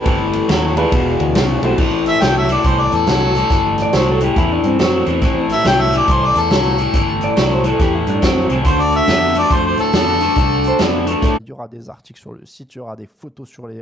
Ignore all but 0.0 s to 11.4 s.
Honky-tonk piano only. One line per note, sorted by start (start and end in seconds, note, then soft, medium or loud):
0.00 0.45 A3 medium
0.00 0.46 C4 medium
0.00 0.46 E4 medium
0.00 0.46 G4 medium
0.00 0.46 B4 medium
0.77 1.32 G#3 medium
0.77 1.32 D4 medium
0.77 1.32 E4 medium
0.77 1.32 F4 medium
0.77 1.33 B4 medium
1.63 2.18 A3 medium
1.63 2.18 C4 medium
1.63 2.18 E4 medium
1.63 2.18 G4 medium
1.63 2.18 C5 medium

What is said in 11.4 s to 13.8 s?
Il y aura des articles sur le site, il y aura des photos sur les